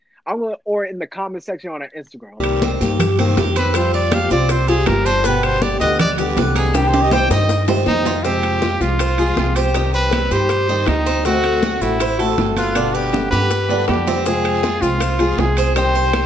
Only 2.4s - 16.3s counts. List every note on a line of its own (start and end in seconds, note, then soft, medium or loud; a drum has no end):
2.40 2.75 C2 medium
2.40 2.61 C3 medium
2.40 2.61 D#3 medium
2.40 2.61 G3 medium
2.40 2.61 A#3 medium
2.40 2.62 C4 medium
2.40 2.62 G4 medium
2.40 high conga soft
2.40 high timbale medium
2.40 claves medium
2.40 maracas soft
2.45 high bongo soft
2.62 2.80 D#3 soft
2.62 2.80 A#3 soft
2.62 2.80 C4 medium
2.62 2.80 C4 soft
2.62 2.79 G4 medium
2.62 high bongo medium
2.62 high conga medium
2.62 low timbale medium
2.62 short guiro medium
2.62 maracas soft
2.81 3.33 G2 medium
2.81 2.99 D#3 medium
2.81 2.99 A#3 medium
2.81 2.99 C4 medium
2.81 2.99 G4 medium
2.81 3.17 G4 medium
2.81 high bongo soft
2.81 high conga soft
2.81 short guiro medium
2.81 maracas medium
2.99 muted steel-string acoustic guitar stroke medium
2.99 high bongo medium
2.99 high conga soft
2.99 low conga medium
2.99 high timbale medium
2.99 long guiro medium
2.99 claves medium
2.99 maracas medium
3.18 3.36 D#3 medium
3.18 3.37 A#3 medium
3.18 3.37 C4 medium
3.18 3.36 G4 medium
3.18 high conga soft
3.18 high timbale medium
3.18 maracas soft
3.37 4.25 F2 medium
3.37 3.74 D#3 soft
3.37 3.74 A#3 soft
3.37 3.75 C4 medium
3.37 3.56 G4 medium
3.37 3.75 G4 soft
3.37 high bongo medium
3.37 low bongo medium
3.37 high conga medium
3.37 low timbale medium
3.37 short guiro medium
3.37 maracas soft
3.56 3.92 C4 medium
3.56 3.77 B4 medium
3.56 high bongo soft
3.56 high timbale medium
3.56 short guiro medium
3.56 maracas medium
3.74 4.11 F3 medium
3.74 4.12 G3 medium
3.74 4.12 C4 medium
3.74 4.13 F4 medium
3.74 3.94 C5 medium
3.74 high bongo medium
3.74 high conga soft
3.74 high timbale medium
3.74 long guiro medium
3.74 claves medium
3.74 maracas medium
3.93 4.12 F4 medium
3.93 4.16 D5 medium
3.93 high bongo soft
3.93 high conga soft
3.93 maracas soft
4.11 4.30 F3 medium
4.11 4.31 G3 medium
4.11 4.31 C4 medium
4.11 4.30 F4 medium
4.11 4.31 G4 medium
4.11 4.32 F5 medium
4.11 high bongo medium
4.11 high conga medium
4.11 high timbale medium
4.11 low timbale medium
4.11 short guiro medium
4.11 claves medium
4.11 maracas soft
4.30 4.83 C2 medium
4.30 4.49 G3 medium
4.30 4.67 C4 medium
4.30 4.50 C4 medium
4.30 4.49 F4 medium
4.30 4.52 D5 medium
4.30 high bongo soft
4.30 short guiro medium
4.30 maracas medium
4.49 4.70 C5 medium
4.49 muted steel-string acoustic guitar stroke medium
4.49 high bongo medium
4.49 high conga soft
4.49 high timbale medium
4.49 long guiro medium
4.49 maracas medium
4.68 4.87 G3 medium
4.68 4.87 C4 medium
4.68 4.86 F4 medium
4.68 5.05 G4 medium
4.68 4.89 G#4 medium
4.68 high conga soft
4.68 maracas soft
4.86 5.75 G1 medium
4.86 5.24 F3 soft
4.86 5.25 G3 medium
4.86 5.25 C4 medium
4.86 5.25 F4 medium
4.86 5.07 A#4 medium
4.86 high bongo medium
4.86 low bongo medium
4.86 high conga medium
4.86 high timbale medium
4.86 low timbale medium
4.86 short guiro medium
4.86 claves medium
4.86 maracas soft
5.05 5.24 D4 medium
5.05 5.28 C5 loud
5.05 high bongo soft
5.05 high conga soft
5.05 short guiro medium
5.05 maracas medium
5.24 5.61 B2 medium
5.24 5.61 D3 medium
5.24 5.62 G3 medium
5.24 5.61 B3 medium
5.24 5.62 B3 medium
5.24 5.62 G4 medium
5.24 5.46 B4 medium
5.24 high bongo medium
5.24 high conga soft
5.24 long guiro medium
5.24 maracas medium
5.43 5.64 C5 medium
5.43 high bongo soft
5.43 high conga soft
5.43 high timbale medium
5.43 claves medium
5.43 maracas soft
5.62 5.80 D3 soft
5.62 5.81 G3 medium
5.62 5.81 B3 medium
5.62 5.80 G4 medium
5.62 5.79 G4 medium
5.62 5.80 D5 medium
5.62 high bongo medium
5.62 high conga loud
5.62 low timbale medium
5.62 short guiro medium
5.62 maracas soft
5.80 6.33 D2 medium
5.80 6.00 D3 medium
5.80 6.00 G3 medium
5.80 5.99 B3 medium
5.80 5.99 G4 medium
5.80 6.17 B4 medium
5.80 5.98 D#5 loud
5.80 high bongo soft
5.80 high conga soft
5.80 short guiro medium
5.80 maracas medium
5.99 6.11 D5 loud
5.99 muted steel-string acoustic guitar stroke medium
5.99 high bongo medium
5.99 high conga soft
5.99 low conga medium
5.99 high timbale loud
5.99 claves medium
5.99 maracas medium
6.18 6.36 D3 medium
6.18 6.37 G3 medium
6.18 6.37 B3 medium
6.18 6.37 G4 medium
6.18 high conga soft
6.18 high timbale medium
6.18 maracas soft
6.36 7.24 C2 medium
6.36 6.74 D3 soft
6.36 6.74 G3 soft
6.36 6.75 B3 medium
6.36 6.75 G4 medium
6.36 6.55 B4 medium
6.36 high bongo medium
6.36 low bongo medium
6.36 high conga medium
6.36 low timbale medium
6.36 short guiro medium
6.36 maracas soft
6.55 6.92 D#4 medium
6.55 6.77 G#4 medium
6.55 high bongo soft
6.55 high conga medium
6.55 high timbale medium
6.55 short guiro medium
6.55 maracas medium
6.74 7.11 C3 medium
6.74 7.11 D#3 medium
6.74 7.11 G3 medium
6.74 7.12 C4 medium
6.74 6.90 G4 medium
6.74 7.12 G4 medium
6.74 high bongo medium
6.74 high conga soft
6.74 high timbale medium
6.74 long guiro medium
6.74 claves medium
6.74 maracas medium
6.88 7.03 C5 medium
6.93 7.12 G4 medium
6.93 high bongo soft
6.93 high conga soft
6.93 high timbale medium
6.93 maracas soft
7.01 7.15 D#5 medium
7.11 7.30 D#3 medium
7.11 7.30 C4 medium
7.11 7.30 C5 medium
7.11 7.31 G5 loud
7.11 high bongo medium
7.11 high conga medium
7.11 low timbale medium
7.11 short guiro medium
7.11 claves medium
7.11 maracas soft
7.30 7.83 G2 loud
7.30 7.48 D#3 medium
7.30 7.49 G3 medium
7.30 7.49 C4 medium
7.30 7.67 D#4 medium
7.30 7.49 G4 medium
7.30 7.66 D#5 loud
7.30 high bongo loud
7.30 low timbale medium
7.30 short guiro medium
7.30 maracas medium
7.49 muted steel-string acoustic guitar stroke medium
7.49 high bongo loud
7.49 high conga soft
7.49 long guiro medium
7.49 maracas medium
7.68 7.85 D#3 medium
7.68 7.86 G3 medium
7.68 7.86 C4 medium
7.68 7.86 G4 medium
7.68 8.05 C5 medium
7.68 low bongo medium
7.68 high conga soft
7.68 low timbale medium
7.68 maracas soft
7.86 8.75 F2 medium
7.86 8.24 D#3 medium
7.86 8.24 G3 medium
7.86 8.24 C4 medium
7.86 8.26 D#4 loud
7.86 low bongo loud
7.86 high conga medium
7.86 short guiro medium
7.86 claves medium
7.86 maracas soft
8.05 8.24 F4 medium
8.05 low bongo loud
8.05 high conga soft
8.05 low timbale medium
8.05 short guiro medium
8.05 maracas medium
8.24 8.61 C3 medium
8.24 8.59 F3 medium
8.24 8.60 G#3 medium
8.24 8.61 C4 medium
8.24 8.62 F4 medium
8.24 8.83 G4 medium
8.24 high bongo medium
8.24 high conga soft
8.24 long guiro medium
8.24 maracas medium
8.43 high bongo soft
8.43 high conga soft
8.43 high timbale medium
8.43 claves medium
8.43 maracas soft
8.61 8.79 F3 soft
8.61 8.80 G#3 soft
8.61 8.80 C4 soft
8.61 8.99 F4 medium
8.61 8.79 F4 soft
8.61 high bongo medium
8.61 high conga medium
8.61 low timbale medium
8.61 short guiro medium
8.61 maracas soft
8.80 9.33 C2 medium
8.80 8.98 F3 medium
8.80 8.98 G#3 medium
8.80 8.98 C4 medium
8.80 8.99 F4 medium
8.80 9.57 F4 medium
8.80 high bongo soft
8.80 high conga soft
8.80 short guiro medium
8.80 maracas medium
8.99 9.18 C5 medium
8.99 muted steel-string acoustic guitar stroke medium
8.99 high bongo medium
8.99 high conga soft
8.99 high timbale medium
8.99 long guiro medium
8.99 claves medium
8.99 maracas medium
9.18 9.36 F3 medium
9.18 9.36 G#3 medium
9.18 9.37 C4 medium
9.18 9.36 F4 medium
9.18 9.55 G#4 medium
9.18 high conga soft
9.18 high timbale medium
9.18 maracas soft
9.36 10.25 C2 medium
9.36 9.74 F3 soft
9.36 9.74 G#3 soft
9.36 9.75 C4 soft
9.36 9.75 F4 medium
9.36 high bongo medium
9.36 low bongo medium
9.36 high conga medium
9.36 low timbale medium
9.36 short guiro medium
9.36 maracas soft
9.56 9.93 G4 medium
9.56 9.74 C5 medium
9.56 high bongo soft
9.56 high timbale medium
9.56 short guiro medium
9.56 maracas medium
9.74 10.12 C3 medium
9.74 10.11 D#3 medium
9.74 10.12 G3 medium
9.74 10.12 C4 medium
9.74 9.93 D#4 medium
9.74 10.13 G4 medium
9.74 high bongo medium
9.74 high conga soft
9.74 high timbale medium
9.74 claves medium
9.74 maracas medium
9.93 10.30 C4 medium
9.93 10.34 B4 loud
9.93 high bongo soft
9.93 high conga soft
9.93 maracas soft
10.11 10.30 D#3 soft
10.11 10.31 G3 soft
10.11 10.31 C4 soft
10.11 10.30 G4 soft
10.11 high bongo soft
10.11 high conga medium
10.11 high timbale medium
10.11 low timbale medium
10.11 short guiro medium
10.11 claves medium
10.11 maracas soft
10.31 10.83 G2 medium
10.31 10.49 D#3 soft
10.31 10.49 G3 medium
10.31 10.49 C4 medium
10.31 10.49 G4 medium
10.31 10.68 G4 medium
10.31 10.89 C5 loud
10.31 high bongo soft
10.31 short guiro medium
10.31 maracas medium
10.49 muted steel-string acoustic guitar stroke medium
10.49 high bongo medium
10.49 high conga soft
10.49 high timbale medium
10.49 long guiro medium
10.49 maracas medium
10.68 10.88 D#3 medium
10.68 10.87 G3 medium
10.68 10.87 C4 medium
10.68 11.06 D#4 medium
10.68 10.87 G4 medium
10.68 high conga soft
10.68 maracas soft
10.86 11.75 D2 medium
10.86 11.25 G3 soft
10.86 11.25 C4 soft
10.86 11.25 D#4 medium
10.86 11.25 G4 soft
10.86 high bongo medium
10.86 low bongo medium
10.86 high conga medium
10.86 high timbale medium
10.86 low timbale medium
10.86 short guiro medium
10.86 claves medium
10.86 maracas soft
11.06 11.24 C4 medium
11.06 high bongo soft
11.06 high conga soft
11.06 short guiro medium
11.06 maracas medium
11.24 11.61 D3 medium
11.24 11.62 A3 medium
11.24 11.62 C4 medium
11.24 11.83 F#4 medium
11.24 11.63 F#4 medium
11.24 high bongo medium
11.24 high conga soft
11.24 long guiro medium
11.24 maracas medium
11.44 high bongo soft
11.44 high conga soft
11.44 high timbale medium
11.44 claves medium
11.44 maracas soft
11.62 11.81 D3 soft
11.62 11.81 A3 soft
11.62 11.81 C4 soft
11.62 12.00 F#4 medium
11.62 high bongo medium
11.62 high conga medium
11.62 low timbale medium
11.62 short guiro medium
11.62 maracas soft
11.81 12.34 A1 medium
11.81 11.99 A3 medium
11.81 12.00 C4 medium
11.81 12.30 E4 medium
11.81 11.99 F#4 medium
11.81 high bongo soft
11.81 high conga soft
11.81 short guiro medium
11.81 maracas medium
11.99 12.19 C5 medium
11.99 muted steel-string acoustic guitar stroke medium
11.99 high bongo medium
11.99 high conga soft
11.99 high timbale medium
11.99 claves medium
11.99 maracas medium
12.18 12.37 A3 soft
12.18 12.37 C4 medium
12.18 12.37 F#4 medium
12.18 12.56 A4 medium
12.18 high conga soft
12.18 high timbale medium
12.18 maracas soft
12.37 13.26 G1 medium
12.37 12.74 D3 soft
12.37 12.75 A3 soft
12.37 12.75 C4 medium
12.37 12.75 F#4 soft
12.37 high bongo medium
12.37 low bongo medium
12.37 high conga medium
12.37 low timbale medium
12.37 short guiro medium
12.37 maracas soft
12.56 12.95 F4 medium
12.56 12.75 B4 medium
12.56 high bongo soft
12.56 high conga medium
12.56 high timbale medium
12.56 short guiro medium
12.56 maracas medium
12.75 13.12 B2 medium
12.75 13.11 D3 medium
12.75 13.12 G3 medium
12.75 13.13 B3 medium
12.75 12.94 D4 medium
12.75 13.13 G4 medium
12.75 high bongo medium
12.75 high conga soft
12.75 high timbale medium
12.75 long guiro medium
12.75 claves medium
12.75 maracas medium
12.94 13.30 G4 medium
12.94 13.31 B4 medium
12.94 high bongo soft
12.94 high conga soft
12.94 maracas soft
13.13 13.31 D3 soft
13.13 13.31 G3 soft
13.13 13.32 B3 soft
13.13 13.31 G4 medium
13.13 high bongo medium
13.13 high conga medium
13.13 high timbale medium
13.13 short guiro medium
13.13 claves medium
13.13 maracas soft
13.31 13.84 G2 medium
13.31 13.50 D3 soft
13.31 13.50 G3 medium
13.31 13.50 B3 medium
13.31 13.50 G4 medium
13.31 13.69 G4 medium
13.31 13.84 B4 loud
13.31 high bongo soft
13.31 high timbale medium
13.31 short guiro medium
13.31 maracas medium
13.51 muted steel-string acoustic guitar stroke medium
13.51 high bongo medium
13.51 high conga soft
13.51 long guiro medium
13.51 maracas medium
13.69 13.87 D3 medium
13.69 13.88 G3 medium
13.69 13.88 B3 medium
13.69 14.06 D4 medium
13.69 13.88 G4 medium
13.69 high conga soft
13.69 low timbale medium
13.69 maracas soft
13.88 14.76 F2 medium
13.88 14.25 D3 soft
13.88 14.25 G3 soft
13.88 14.26 B3 soft
13.88 14.28 G4 medium
13.88 14.26 G4 soft
13.88 high bongo medium
13.88 low bongo medium
13.88 high conga medium
13.88 low timbale medium
13.88 short guiro medium
13.88 claves medium
13.88 maracas soft
14.07 14.25 C4 medium
14.07 high bongo soft
14.07 high conga soft
14.07 low timbale medium
14.07 short guiro medium
14.07 maracas medium
14.25 14.62 C3 medium
14.25 14.61 F3 medium
14.25 14.62 G#3 medium
14.25 14.62 C4 medium
14.25 14.63 C4 medium
14.25 14.63 F4 medium
14.25 14.83 G#4 medium
14.25 high bongo medium
14.25 high conga soft
14.25 long guiro medium
14.25 maracas medium
14.44 high bongo soft
14.44 high conga soft
14.44 high timbale medium
14.44 claves medium
14.44 maracas soft
14.62 14.81 F3 soft
14.62 14.82 G#3 soft
14.62 14.80 C4 soft
14.62 15.00 F4 medium
14.62 14.80 F4 medium
14.62 high bongo medium
14.62 high conga medium
14.62 low timbale medium
14.62 short guiro medium
14.62 maracas soft
14.81 15.34 C2 medium
14.81 14.99 F3 medium
14.81 15.00 G#3 medium
14.81 15.00 C4 medium
14.81 15.00 F4 medium
14.81 15.42 F4 medium
14.81 high bongo soft
14.81 high conga soft
14.81 short guiro medium
14.81 maracas medium
15.00 15.20 C5 medium
15.00 muted steel-string acoustic guitar stroke medium
15.00 high bongo medium
15.00 high conga soft
15.00 high timbale medium
15.00 long guiro medium
15.00 claves medium
15.00 maracas medium
15.19 15.36 F3 soft
15.19 15.36 G#3 medium
15.19 15.37 C4 medium
15.19 15.37 F4 medium
15.19 15.56 G#4 medium
15.19 high conga soft
15.19 high timbale medium
15.19 maracas soft
15.37 16.26 C2 medium
15.37 15.75 F3 soft
15.37 15.75 G#3 soft
15.37 15.75 C4 soft
15.37 15.76 F4 soft
15.37 15.76 G#4 medium
15.37 high bongo medium
15.37 low bongo medium
15.37 high conga medium
15.37 low timbale medium
15.37 short guiro medium
15.37 maracas soft
15.57 15.76 C5 medium
15.57 high bongo soft
15.57 high timbale medium
15.57 short guiro medium
15.57 maracas medium
15.75 16.12 C3 medium
15.75 16.12 D#3 medium
15.75 16.13 G3 medium
15.75 16.13 C4 medium
15.75 15.94 D#4 medium
15.75 16.13 G4 medium
15.75 16.26 C5 medium
15.75 high bongo medium
15.75 high conga soft
15.75 high timbale medium
15.75 long guiro medium
15.75 claves medium
15.75 maracas medium
15.95 16.26 C5 medium
15.95 high bongo soft
15.95 high conga soft
15.95 maracas soft
16.13 16.26 G4 medium
16.13 high bongo medium
16.13 high conga medium
16.13 high timbale medium
16.13 low timbale medium
16.13 short guiro medium
16.13 claves medium
16.13 maracas soft